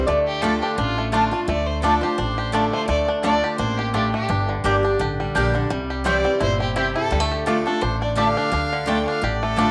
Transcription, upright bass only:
0.07 D2
0.78 A1
1.48 D2
2.18 A1
2.88 D2
3.59 A1
4.30 G1
4.64 G1
5.00 A1
5.35 A#1
5.71 C2
6.41 G1
7.11 D2
7.82 A1
8.52 D2
9.22 A1

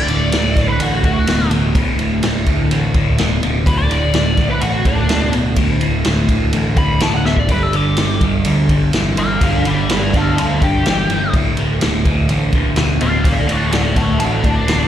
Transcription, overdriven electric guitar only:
0.10 D2 A2
0.34 D2 A2
0.58 D2 A2
0.82 D2 A2
1.05 D2 A2
1.29 D2 B2
1.52 D2 B2
1.76 D2 A2
1.99 D2 A2
2.24 D2 A2
2.47 D2 A2
2.71 D2 A2
2.95 D2 A2
3.18 D2 B2
3.42 D2 B2
3.67 D2 A2
3.89 D2 A2
4.15 D2 A2
4.38 D2 A2
4.62 D2 A2
4.86 D2 A2
5.09 D2 B2
5.34 D2 B2
5.57 D2 A2
5.80 D2 A2
6.05 D2 A2
6.28 D2 A2
6.53 D2 A2
6.76 D2 A2
7.01 D2 B2
7.25 D2 B2
7.49 G2 D3
7.74 G2 D3
7.98 G2 D3
8.23 G2 D3
8.46 G2 D3
8.70 G2 D3
8.95 G2 E3
9.18 G2 E3
9.42 G2 D3
9.66 G2 D3
9.90 G2 D3
10.15 G2 D3
10.38 G2 D3
10.63 G2 D3
10.86 G2 E3
11.11 G2 E3
11.35 D2 A2
11.59 D2 A2
11.82 D2 A2
12.06 D2 A2
12.30 D2 A2
12.54 D2 A2
12.77 D2 B2
13.01 D2 B2
13.23 D2 A2
13.47 D2 A2
13.72 D2 A2
13.96 D2 A2
14.19 D2 A2
14.44 D2 A2
14.67 D2 B2

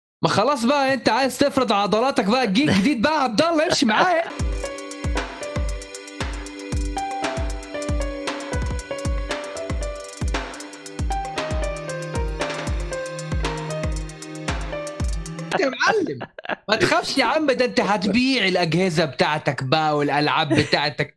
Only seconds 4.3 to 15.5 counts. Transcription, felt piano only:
Already playing: D5
4.64 C#5
5.15 B4
5.41 D5
6.97 G5
7.22 E5
7.74 D5
8.00 C#5
8.52 B4
8.91 C#5
9.29 D5
9.55 E5
9.81 D5
11.10 G5
11.36 D#5
11.62 D5
11.88 C5
12.14 A#4
12.40 D5
12.91 C5
13.43 A#4
13.69 D#5
14.72 D5

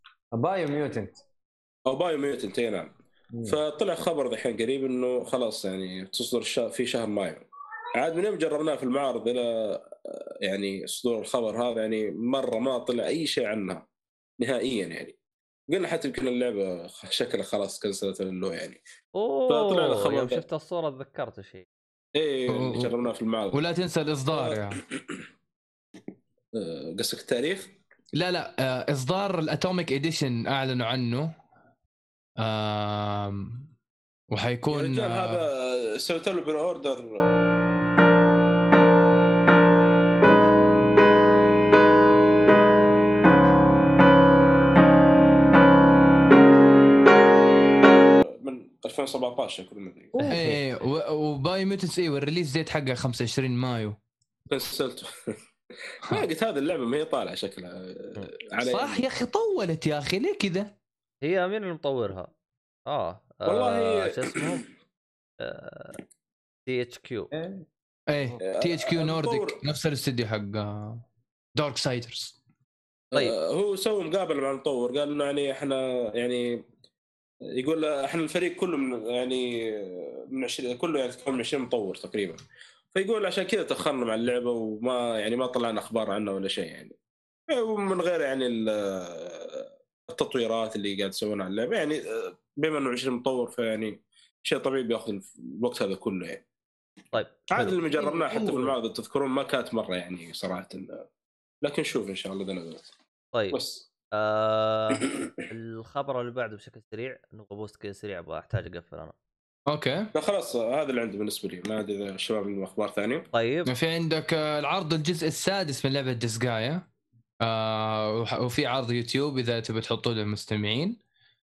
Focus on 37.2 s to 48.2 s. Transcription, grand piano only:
Already playing: F3 D4 A#4
37.97 F3 D4 A#4
38.72 F3 D4 A#4
39.47 F3 D4 A#4
40.22 G#3 C#4 B4
40.29 D#4
40.97 G#3 D#4 B4
41.72 G#3 D#4 B4
42.48 G#3 D#4 B4
43.24 G#2 F3 C#4 B4
43.99 F3 C#4 B4
44.76 F3 C#4 D#4
45.53 F3 C#4 B4
46.31 C#3 G#3 C#4 F#4 A#4
47.06 G#3 C#4 F#4 A#4
47.83 G#3 C#4 F#4 A#4

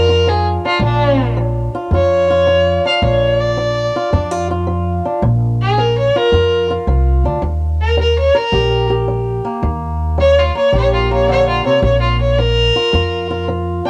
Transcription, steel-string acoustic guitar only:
Already playing: F2 D4
0.09 F4
0.27 F3
0.65 D4
0.82 A#2
1.37 F3
1.75 F4
1.93 F2 F4
2.30 F4
2.47 F3
2.85 D4
3.02 A#2
3.57 F3
3.96 F4
4.13 F2 D4
4.31 F4
4.51 F4
4.67 F3
5.05 D4
5.23 A#2
5.78 F3
6.16 F4
6.33 F2 F4
6.70 F4
6.88 F3
7.25 D4
7.42 D#3
7.97 G3
8.35 A#4
8.52 A#2 G4
8.90 G4
9.08 G3
9.45 A#3
9.63 D#3
10.18 G3
10.55 A#3
10.73 A#2 G4
11.11 A#3
11.28 D3
11.65 C3
11.84 A#2
12.39 F3
12.76 F4
12.93 F2 F4
13.30 F4
13.48 F3
13.85 D4

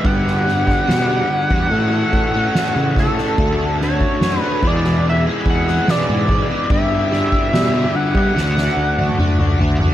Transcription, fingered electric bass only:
0.04 G2
0.89 B2
1.50 E2
1.71 A2
2.13 A2
2.76 C#3
3.38 D2
4.21 F#2
4.62 E2
5.46 E2
6.09 G#2
6.70 G2
7.53 B2
8.15 G3
8.35 D2
8.77 D2
9.38 C#2
9.59 D2
9.79 E2

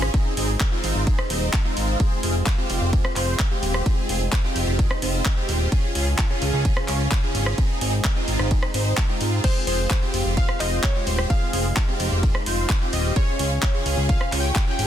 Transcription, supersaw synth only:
Already playing: C#4 F4 G#4
0.14 C4 D#4 G#4
0.37 C4 D#4 G#4
0.72 C4 D#4 F4
1.07 D#4 G#4
1.30 C4 D#4 C5
1.65 C4 D#4 F4
2.00 G#4
2.23 C4 F4 G#4
2.58 C4 F4 G4
2.93 C4 G#4
3.16 C4 F4 C5
3.51 C4 F4 G4
3.86 C4 F4 G#4
4.09 C4 F4 G#4
4.44 C4 F4 G4
4.79 C4 F4 G#4
5.02 C4 F4 C5
5.37 C4 F4 G4
5.72 C#4 F4 G#4
5.95 C#4 F4 G#4
6.30 C#4 F4 G#4
6.65 C#4 G#4
6.88 C#4 F4 C#5
7.23 C#4 F4 G#4
7.58 C4 D#4 G#4
7.81 C4 D#4 G#4
8.16 C4 D#4 F4
8.51 C4 D#4 G#4
8.74 C4 D#4 C5
9.09 C4 D#4 F4
9.44 C4 G#4
9.67 C4 F4 G#4
10.02 C4 F4 G4
10.60 C4 F4 C5
10.95 C4 F4 G4
11.30 C4 F4 G#4
11.53 C4 F4 G#4
11.88 C4 F4 G4
12.23 C4 F4 G#4
12.47 C4 F4 C5
12.81 C4 F4 G4
13.16 C#4 F4 G#4
13.40 C#4 F4 G#4
13.74 C#4 F4 G#4
14.09 C#4 F4 G#4
14.32 C#4 F4 C#5
14.67 C#4 F4 G#4

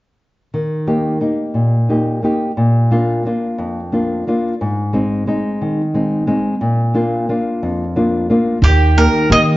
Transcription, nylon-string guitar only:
0.54 D#3
0.87 A#3 D#4 G4
1.21 A#3 D#4 G4
1.54 A#2
1.89 A#3 D#4 G4
2.23 A#3 D#4 G4
2.57 A#2
2.91 A#3 D4 F4
3.25 A#3 D4 F4
3.58 F2
3.92 A#3 D4 F4
4.27 A#3 D4 F4
4.61 G#2
4.93 G#3 C4 D#4
5.27 G#3 C4 D#4
5.61 D#3
5.94 G#3 C4 D#4
6.27 G#3 C4 D#4
6.61 A#2
6.94 A#3 D4 F4
7.29 A#3 D4 F4
7.63 F2
7.96 A#3 D4 F4
8.30 A#3 D4 F4
8.64 D#3
8.97 A#3 D#4 G4
9.29 A#3 D#4 G4

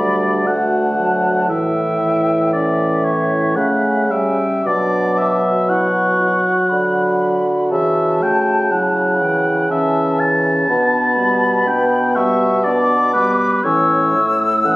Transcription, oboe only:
Already playing: D5
0.47 F#5
1.49 E5
2.53 D5
3.04 C#5
3.56 F#5
4.11 E5
4.66 D5
5.18 E5
5.69 F#5
7.72 E5
8.23 G5
8.72 F#5
9.71 E5
10.20 A5
11.67 G5
12.16 E5
12.64 D5
13.13 B4
13.64 C#5
14.64 F#5

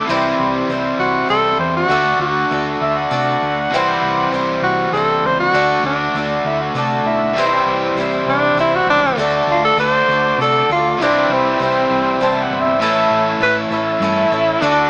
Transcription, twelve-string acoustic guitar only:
0.09 C3 E3 G3 C4 E4 C5
0.70 G3 C4 E4 C5
1.29 G3 C4 E4 C5
1.90 D3 A3 D4 F#4 A4
2.51 A3 D4 F#4 A4
3.11 A3 D4 F#4 A4
3.74 C3 E3 G3 C4 E4 C5
4.32 G3 C4 E4 C5
4.94 G3 C4 E4 C5
5.54 D3 A3 D4 F#4 A4
6.15 A3 D4 F#4 A4
6.75 A3 D4 F#4 A4
7.37 C3 E3 G3 C4 E4 C5
7.97 G3 C4 E4 C5
8.58 G3 C4 E4 C5
9.18 D3 A3 D4 F#4 A4
9.78 A3 D4 F#4 A4
10.09 D4 F#4 A4
10.41 A3 D4 F#4 A4
10.71 D4 A4
11.01 C3 E3 G3 C4 E4 C5
11.60 G3 C4 E4 C5
12.21 G3 C4 E4 C5
12.81 A2 E3 A3 C#4 E4 A4
13.41 A3 C#4 E4 A4
13.71 A3 C#4 E4 A4
14.02 A3 C#4 E4 A4
14.32 A3 C#4 E4 A4
14.62 D3 A3 D4 F#4 A4

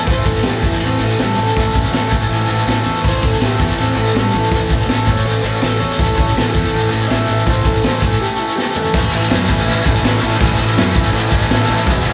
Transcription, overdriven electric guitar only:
Already playing: A3 C#4 A4
0.09 A2 E3 A3 C#4 A4
0.46 A2 E3 A3 C#4 A4
0.65 A3 C#4 A4
1.01 A3 C#4 A4
1.19 E3 A3 C#4 A4
1.58 A2 E3 A3 C#4 A4
1.94 A2 E3 A3 C#4 A4
2.12 A3 C#4 A4
2.50 A3 C#4 A4
2.68 E3 A3 C#4 A4
3.06 A2 E3 A3 C#4 A4
3.42 A2 E3 A3 C#4 A4
3.61 A3 C#4 A4
3.97 A3 C#4 A4
4.16 E3 A3 C#4 A4
4.50 A2 E3 A3 C#4 A4
4.88 A2 E3 A3 C#4 A4
5.06 A3 C#4 A4
5.44 A3 C#4 A4
5.62 E3 A3 C#4 A4
5.98 A2 E3 A3 C#4 A4
6.37 A2 E3 A3 C#4 A4
6.56 A3 C#4 A4
6.91 A3 C#4 A4
7.08 E3 A3 C#4
7.12 A4
7.45 A2 E3 A3 C#4 A4
7.84 A2 E3 A3 C#4 A4
8.02 A3 C#4 A4
8.40 A3 C#4 A4
8.56 E3 A3 C#4 A4
8.93 A2 E3 A3 C#4 E4
9.12 A2 E3 A3 C#4 E4
9.27 A2 E3 A3 C#4 E4
9.47 A2 E3 A3 C#4 E4
9.66 A2 E3 A3 C#4 E4
9.84 A2 E3 A3 C#4 E4
10.03 A2 E3 A3 C#4 E4
10.21 A2 E3 A3 C#4 E4
10.38 A2 E3 A3 C#4 E4
10.58 A2 E3 A3 C#4 E4
10.77 A2 E3 A3 C#4 E4
10.95 A2 E3 A3 C#4 E4
11.15 A2 E3 A3 C#4 E4
11.33 A2 E3 A3 C#4 E4
11.52 A2 E3 A3 C#4 E4
11.70 A2 E3 A3 C#4 E4
11.88 E2 B2 E3 G#3 B3 E4
12.05 E2 B2 E3 G#3 B3 E4

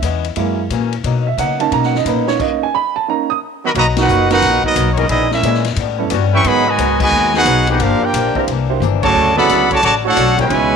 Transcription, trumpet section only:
3.66 F#4 A#4 D#5 B5
3.77 F#4 B4 D#5 A#5
3.99 D#4 A#4 B4 F#5
4.31 D#4 A#4 B4 F#5
4.65 B3 F#4 A#4 D#5
4.93 C#5
4.97 B3 F#4 A#4 D#5
5.09 B3 E4 G#4 D#5
5.30 C#4 G#4 A#4 E5
6.34 B4 E5 G5 C#6
6.46 G#4 D#5 F#5 B5
6.68 F#4 B4 D#5 G#5
7.01 F#4 B4 D#5 G#5
7.36 D#4 G#4 B4 F#5
7.70 D#4 G#4 B4 F#5
7.81 D4 G4 A#4 F5
8.03 F4 A#4 D5 G5
9.02 F#4 C#5 D5 A5
9.37 A4 D5 F#5 B5
9.72 F#4 C#5 D5 A5
9.84 F#4 C#5 D5 A5
10.07 D4 A4 C#5 F#5
10.40 E4 B4 C#5 G#5

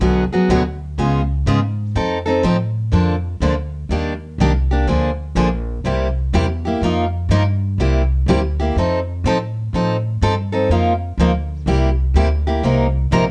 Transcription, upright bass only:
0.00 B1
0.31 muted upright bass stroke
0.49 D2
0.98 C#2
1.46 G#2
1.95 F2
2.44 A2
2.92 F2
3.40 D2
3.89 D#2
4.38 C2
4.87 D2
5.35 A#1
5.84 C2
6.33 E2
6.81 F2
7.29 G2
7.78 C2
8.26 D2
8.76 F2
9.24 A2
9.73 A2
10.21 G2
10.69 F2
11.18 D2
11.66 C2
12.14 D2
12.63 C2
13.11 A#1

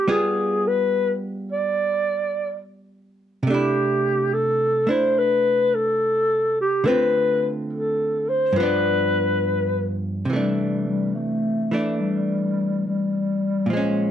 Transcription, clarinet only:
Already playing: G4
0.11 G#4
0.68 B4
1.52 D5
3.49 G4
4.33 A4
4.90 C5
5.18 B4
5.75 A4
6.61 G4
6.86 B4
7.73 A4
8.29 C5
8.57 B4
10.30 G3
10.87 G3
11.15 A3
12.01 G3
12.87 G3
13.71 G#3

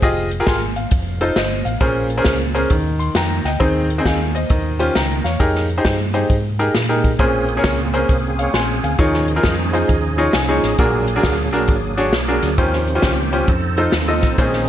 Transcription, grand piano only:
Already playing: C5
0.03 F4 G4 G#4 D#5
0.40 F4 G4 G#4 A#4
0.47 G#5 C6
0.76 F5
1.21 D#4 F4 A4 C5
1.36 C5 D#5
1.65 F5
1.81 A#2 C#4 G#4 A#4 C5
2.18 C#4 G#4 A#4 C5
2.55 C#4 G#4 A#4 C5
2.71 D#3
2.99 C6
3.16 G5 A#5
3.45 D#5 G5
3.60 D#3 C4 D#4 G#4 C5
3.98 C4 D#4 G#4 C5
4.06 F5 G#5
4.35 C5 D#5
4.50 D#3
4.79 C#4 F4 G4 C5
4.95 G5 A#5
5.24 C#5 F5
5.40 D#4 G4 G#4 A#4
5.78 D#4 G4 G#4 C5
6.14 D#4 G4 G#4 C5
6.59 D#4 G4 G#4 A#4
6.89 D#4 G4 G#4 A#4
7.19 A#2 C#4 G#4 A#4 C5
7.57 C#4 G#4 A#4 C#5
7.94 C#4 G#4 A#4 C5
8.39 C#5 F5
8.54 G#5 C6
8.84 F5 G#5
8.99 D#3 D#4 F4 G#4 C#5
9.36 D#4 F4 G#4 A#4
9.73 D#4 F4 G#4 C5
10.18 D#4 F4 G#4 C#5 D#5
10.34 G#5
10.49 D#4 F4 G#4 C#5
10.79 A#2 D4 F#4 G#4 A#4
11.16 D4 F#4 G#4 A#4
11.53 D4 F#4 G#4 A#4
11.97 D4 F#4 G#4 C#5
12.28 D4 F#4 G#4 A#4
12.58 D#3 C#4 F4 G4 C5
12.95 C#4 F4 G4 C5
13.32 C#4 F4 G4 C5
13.78 D#4 F4 A4 C5
14.08 D#4 F4 A4 D#5
14.38 A#2 C#4 D#4 G#4 C5

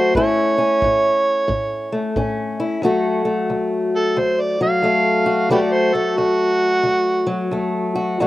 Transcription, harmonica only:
Already playing: C5
0.16 C#5
3.96 A4
4.19 C5
4.41 D5
4.63 F5
5.51 G4 B4 D5
5.73 C5
5.94 A4
6.17 F#4

